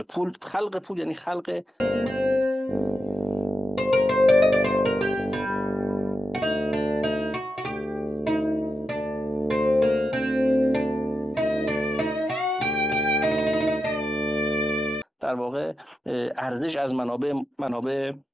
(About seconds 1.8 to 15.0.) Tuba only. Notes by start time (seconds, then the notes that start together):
Already playing: G1
2.69 G1
3.00 G1
3.93 G1
5.17 G1
5.48 G1
6.40 D2
7.65 D2
8.89 D2
10.12 D2
11.36 D2
12.60 D2
13.84 D2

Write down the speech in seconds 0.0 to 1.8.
پول خلق پول یعنی خلق